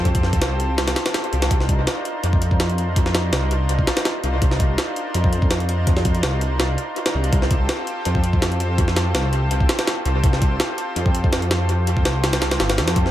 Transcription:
<<
  \new Staff \with { instrumentName = "Analog synth pad" } { \time 4/4 \key f \mixolydian \tempo 4 = 165 <c' f' g' a' c''>2.~ <c' f' g' a' c''>16 <c' f' g' a' c''>8. | <d' ees' f' bes' c''>2.~ <d' ees' f' bes' c''>8 <d' ees' f' bes' c''>8 | <d' ees' f' bes' c''>2.~ <d' ees' f' bes' c''>8 <d' ees' f' bes' c''>8 | <d' ees' f' bes' c''>2.~ <d' ees' f' bes' c''>8 <d' ees' f' bes' c''>8 |
<d' ees' f' bes' c''>2.~ <d' ees' f' bes' c''>16 <d' ees' f' bes' c''>8. | <c' f' g' a' c''>2.~ <c' f' g' a' c''>8 <c' f' g' a' c''>8 | <c' f' g' a' c''>2.~ <c' f' g' a' c''>8 <c' f' g' a' c''>8 | <c' f' g' a' c''>2.~ <c' f' g' a' c''>8 <c' f' g' a' c''>8 |
<c' f' g' a' c''>2.~ <c' f' g' a' c''>16 <c' f' g' a' c''>8. | }
  \new Staff \with { instrumentName = "Detuned saw bass" } { \clef bass \time 4/4 \key f \mixolydian f,4 c,4 c,8 r4 c,8 | c,4 r4 f,2~ | f,4 c,4 c,8 r4 c,8 | c,4 r4 f,2~ |
f,4 c,4 c,8 r4 c,8 | c,4 r4 f,2~ | f,4 c,4 c,8 r4 c,8 | c,4 r4 f,2~ |
f,4 c,4 c,8 g,,8 f,4 | }
  \new DrumStaff \with { instrumentName = "Drums" } \drummode { \time 4/4 <hh bd>16 <hh bd>16 sn16 <hh bd>16 <hh sn>8 hh8 <hh sn>16 <hh sn>16 <hh sn>16 <hh sn>16 <hh sn>16 hh16 hh16 <hh sn>16 | <hh bd>16 sn16 <hh bd>8 <hh sn>8 hh8 hh16 bd16 hh16 bd16 <hh sn>16 hh16 hh8 | <hh bd>16 sn16 <hh sn>8 <hh sn>8 hh8 hh16 bd16 <hh sn>16 <hh sn>16 <hh sn>8 hh8 | <hh bd>16 sn16 <hh bd>8 <hh sn>8 hh8 hh16 bd16 hh16 bd16 <hh sn>16 hh16 hh8 |
<hh bd>16 sn16 <hh bd>16 hh16 <hh sn>8 hh8 <hh sn>8 hh8 hh16 <hh sn>8 hh16 | <hh bd>16 sn16 <hh bd>8 <hh sn>8 hh8 hh16 bd16 hh16 bd16 <hh sn>16 hh16 hh8 | <hh bd>16 sn16 <hh sn>8 <hh sn>8 hh8 hh16 bd16 <hh sn>16 <hh sn>16 <hh sn>8 hh8 | <hh bd>16 sn16 <hh bd>8 <hh sn>8 hh8 hh16 bd16 hh16 bd16 <hh sn>16 hh16 <hh sn>8 |
hh8 hh16 bd16 <hh sn>8 <hh sn>16 <hh sn>16 <hh sn>16 <hh sn>16 <hh sn>16 <hh sn>16 <hh sn>16 <hh sn>16 <hh bd>16 sn16 | }
>>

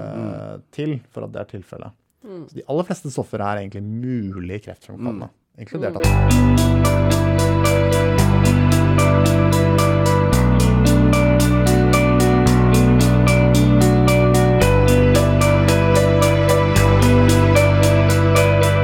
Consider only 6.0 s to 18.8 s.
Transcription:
<<
  \new Staff \with { instrumentName = "Felt piano" } { \time 4/4 \key g \major \tempo 4 = 112 r1 | r1 | r1 | r1 |
b'4 d''4 b'8 d''4 d''8~ | d''8 b'4 d''4 r8 b'4 | }
  \new Staff \with { instrumentName = "Clean electric guitar" } { \time 4/4 \key g \major g8 b8 e'8 d''8 e'8 b'8 d''8 b'8 | g8 b8 e'8 d''8 e'8 b'8 d''8 b'8 | b,8 a8 d'8 d''8 d'8 fis'8 d''8 fis'8 | b,8 a8 d'8 d''8 d'8 fis'8 d''8 fis'8 |
g8 b8 e'8 d''8 e'8 b'8 d''8 b'8 | g8 b8 e'8 d''8 e'8 b'8 d''8 b'8 | }
  \new Staff \with { instrumentName = "String section" } { \time 4/4 \key g \major <g d' e' b'>1~ | <g d' e' b'>1 | <a b>1~ | <a b>1 |
<g e' b'>1~ | <g e' b'>1 | }
  \new Staff \with { instrumentName = "Picked electric bass" } { \clef bass \time 4/4 \key g \major g,,1 | g,,1 | b,,1 | b,,1 |
g,,1 | g,,1 | }
  \new DrumStaff \with { instrumentName = "Drums" } \drummode { \time 4/4 hh8 hh8 hh8 hh8 hh8 hh8 hh8 hh8 | hh8 hh8 hh8 hh8 hh8 hh8 hh8 hh8 | hh8 hh8 hh8 hh8 hh8 hh8 hh8 hh8 | hh8 hh8 hh8 hh8 hh8 hh8 hh8 hh8 |
hh8 hh8 hh8 hh8 hh8 hh8 hh8 hh8 | hh8 hh8 hh8 hh8 hh8 hh8 hh8 hh8 | }
>>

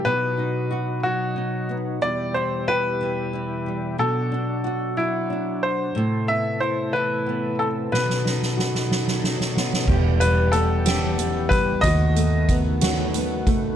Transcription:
<<
  \new Staff \with { instrumentName = "Grand piano" } { \time 6/8 \key e \minor \tempo 4. = 61 b'4. fis'4 r8 | d''8 c''8 b'2 | a'4. e'4 c''8~ | c''8 e''8 c''8 b'4 a'8 |
b'2 r4 | r8 b'8 a'4. b'8 | dis''4 r2 | }
  \new Staff \with { instrumentName = "Nylon-string guitar" } { \time 6/8 \key e \minor b,8 dis'8 fis'8 fis8 dis'8 b8 | e,8 e'8 g'8 e8 e'8 g8 | b,8 d'8 fis'8 fis8 d'4 | a,8 b8 e'8 e8 b8 c'8 |
b,8 dis'8 fis'8 fis8 dis'8 b8 | <e, g'>8 g8 b8 g'8 b8 g8 | <dis fis'>8 a8 b8 fis'8 b8 a8 | }
  \new Staff \with { instrumentName = "Tonewheel organ" } { \time 6/8 \key e \minor << { fis'2. | g'2. | fis'2. | a'2.~ |
a'2. | g'2. | fis'2. | } \\ { dis'2. | e'2. | d'2. | e'2. |
dis'2. | b2.~ | b2. | } >> }
  \new Staff \with { instrumentName = "Tonewheel organ" } { \clef bass \time 6/8 \key e \minor << { fis2. | g2. | fis2. | a2. |
fis2. | g2. | a2. | } \\ { b,2. | b,2.~ | b,2. | c2. |
b,2. | e2. | dis2. | } >> }
  \new Staff \with { instrumentName = "Fingered electric bass" } { \clef bass \time 6/8 \key e \minor r2. | r2. | r2. | r2. |
r2. | e,,2. | dis,2. | }
  \new DrumStaff \with { instrumentName = "Drums" } \drummode { \time 6/8 r4. r4. | r4. r4. | r4. r4. | r4. r4. |
sn16 sn16 sn16 sn16 sn16 sn16 sn16 sn16 sn16 sn16 sn16 sn16 | <cymc bd>8 hh8 hh8 <hh sn>8 hh8 <hh bd>8 | <hh bd>8 hh8 <hh bd>8 <hh sn>8 hh8 <hh bd>8 | }
>>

